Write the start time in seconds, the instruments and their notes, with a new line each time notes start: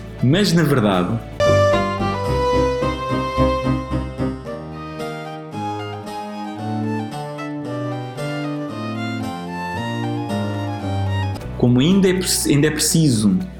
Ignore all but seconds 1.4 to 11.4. Already playing: harpsichord B3 F4, violin section D5 D6, violin D5
1.45 double bass section G1, harpsichord G2, cello section G2, viola section F4
1.73 double bass section G1, harpsichord G2, cello section G2, violin section F4 F5, viola section F4, violin F4
1.99 double bass section G1, harpsichord G2, cello section G2, viola section F4, violin section G4 G5, violin G4
2.13 violin section B4 B5, violin B4
2.24 double bass section C2, harpsichord C3 C4 D#4, viola section D#4, violin section B4 B5, violin B4
2.28 cello section C3
2.55 double bass section C2, harpsichord C3, cello section C3, viola section D#4
2.82 double bass section C2, harpsichord C3, cello section C3, viola section D#4, violin section C5 C6, violin C5
3.09 double bass section C2, harpsichord C3, cello section C3, viola section D#4
3.36 double bass section C2, harpsichord C3, cello section C3, viola section D#4
3.64 double bass section C2, harpsichord C3, cello section C3, viola section D#4
3.91 double bass section C2, harpsichord C3, cello section C3, viola section D#4
4.18 double bass section C2, harpsichord C3, cello section C3, viola section D#4
4.45 harpsichord D#2, cello section D#2, viola section D#4, violin section G4 A#4, violin D5
4.74 violin D#5
4.99 harpsichord D#3 A#3 D#4, cello section D#3, violin F5
5.26 violin G5
5.52 harpsichord G#2, cello section G#2, viola section D#4, violin section G#4 C5, violin G#5
5.80 violin F5
5.93 violin G5
6.06 cello section G#3, harpsichord G#3 C4 D#4, viola section D#4, violin section G#4 C5, violin G#5
6.32 violin G#5
6.46 violin G5
6.58 harpsichord A2, cello section A2, viola section D4, violin section A4 C5, violin F#5
6.86 violin A5
6.99 violin G5
7.12 harpsichord D3 C4 D4, cello section D3, viola section D4, violin section A4 C5, violin F#5
7.38 violin E5
7.65 harpsichord B2, cello section B2, viola section D4, violin section G4 B4, violin D5
7.92 violin G5
8.18 harpsichord D3 B3 D4 G4, cello section D3, violin F5
8.44 violin D#5
8.58 violin D5
8.70 harpsichord A2, cello section A2, viola section C4, violin section F4 C5, violin D#5
8.97 violin F5
9.23 harpsichord F2 C4 F4 C5, cello section F2, violin G5
9.49 violin A5
9.76 harpsichord A#2, cello section A#2, viola section D4, violin section F4 A#4, violin A#5
10.03 violin G5
10.17 violin G#5
10.29 harpsichord G#2 D4 F4 A#4, cello section G#2, viola section D4, violin section F4 A#4, violin A#5
10.56 violin A#5
10.69 violin G#5
10.82 harpsichord G2, cello section G2, viola section C#4, violin section D#4 A#4, violin G5
11.09 violin A#5
11.22 violin G#5